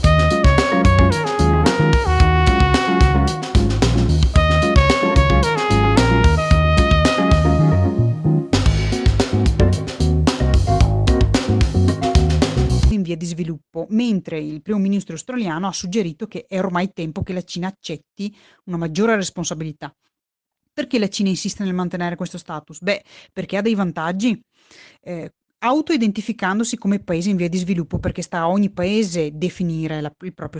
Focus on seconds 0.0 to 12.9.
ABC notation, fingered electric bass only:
X:1
M:4/4
L:1/16
Q:1/4=112
K:Ebdor
V:1 name="Fingered electric bass" clef=bass
E,,2 z D,, z2 G,,2 z2 E,,2 z E, z E,, | E,,2 z D,, z2 D,,2 z2 A,,,2 B,,,2 E,, z | E,,2 z D,, z2 D,,2 z2 A,,,2 B,,,2 E,, z | E,,2 z E,, z2 E,,2 E, G,, z B,, z E, z =G,,, |
A,,,2 z A,,, z A,, z G,, z2 E,,2 z C,, G,,, =G,,, | A,,,2 z A,,, z A,, z G,, z2 E,,2 z C,, _C,, =C,, |]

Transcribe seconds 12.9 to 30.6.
in via di sviluppo, mentre il primo ministro australiano ha suggerito che è ormai tempo che la Cina accetti una maggiore responsabilità. Perché la Cina insiste nel mantenere questo status? Beh, perché ha dei vantaggi. Eh, auto-identificandosi come paese in via di sviluppo, perché sta a ogni paese definire la, il proprio